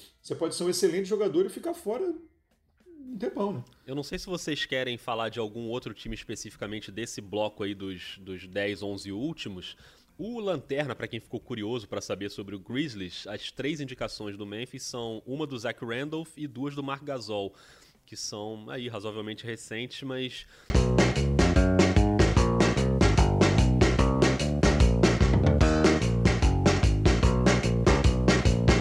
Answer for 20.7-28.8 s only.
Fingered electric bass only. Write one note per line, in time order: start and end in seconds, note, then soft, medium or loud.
20.75 21.09 B1 loud
21.16 21.36 C#2 medium
21.39 21.53 F2 medium
21.56 21.90 F#2 medium
21.96 22.16 G#2 medium
22.19 22.34 A1 medium
22.36 22.71 A#1 loud
22.76 22.97 C2 medium
23.01 23.15 G#1 medium
23.18 23.58 G1 loud
23.58 23.78 B1 medium
23.81 23.96 B1 medium
23.99 24.33 C2 loud
24.40 24.60 D2 medium
24.63 24.78 D2 medium
24.81 25.15 A#1 loud
25.21 25.41 C2 medium
25.43 25.58 D2 medium
25.61 25.96 D#2 medium
26.01 26.36 A#1 medium
26.42 26.77 F#1 medium
26.83 27.03 G#1 medium
27.06 27.21 A#1 medium
27.23 27.58 B1 medium
27.64 27.84 A#1 medium
27.87 28.02 C#2 medium
28.05 28.39 B1 medium
28.45 28.80 A#1 medium